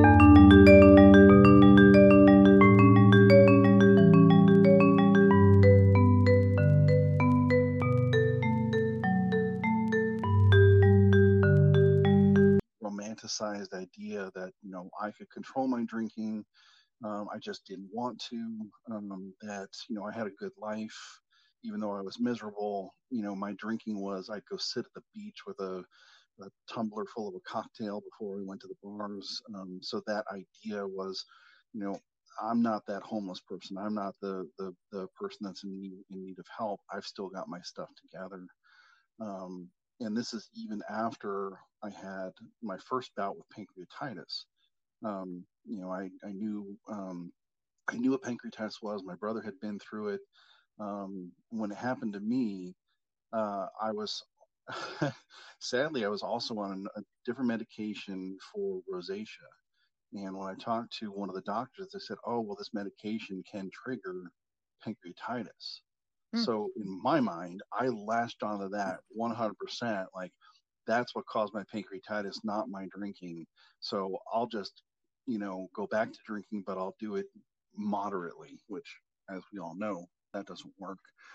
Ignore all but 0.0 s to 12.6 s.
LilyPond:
\new Staff \with { instrumentName = "Marimba" } { \time 4/4 \key g \lydian \tempo 4 = 97 << { r4 d''8 r2 r8 | r4 cis''8 r2 r8 | r8 b'4 r2 r8 | r8 a'4 r2 r8 |
r8 g'4 r2 r8 | } \\ { e,16 d'16 g16 g'8 d'16 g16 g'16 b,16 d'16 g16 g'16 d''16 d'16 g16 g'16 | a,16 cis'16 g16 g'8 cis'16 g16 g'16 e16 cis'16 g16 g'16 cis''16 cis'16 g16 g'16 | g,4 b8 b'8 d8 b'8 b8 b'8 | b,4 a8 a'8 fis8 a'8 a8 a'8 |
g,4 g8 g'8 d8 g'8 g8 g'8 | } >> }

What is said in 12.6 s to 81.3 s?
romanticized idea that you know I could control my drinking. Um, I just didn't want to um, that you know I had a good life. Even though I was miserable you know my drinking was I'd go sit at the beach with a a tumbler full of a cocktail before we went to the bars. Um, so that idea was, you know, I'm not that homeless person. I'm not the the, the person that's in need, in need of help. I've still got my stuff together. Um, and this is even after I had my first bout with pancreatitis. Um, you know, I I knew um, I knew what pancreatitis was. My brother had been through it. Um, when it happened to me, uh, I was sadly I was also on a different medication for rosacea and when I talked to one of the doctors, they said, "Oh, well, this medication can trigger pancreatitis." Mm. So in my mind, I latched onto that 100%. Like that's what caused my pancreatitis, not my drinking. So I'll just, you know, go back to drinking, but I'll do it moderately, which, as we all know, that doesn't work.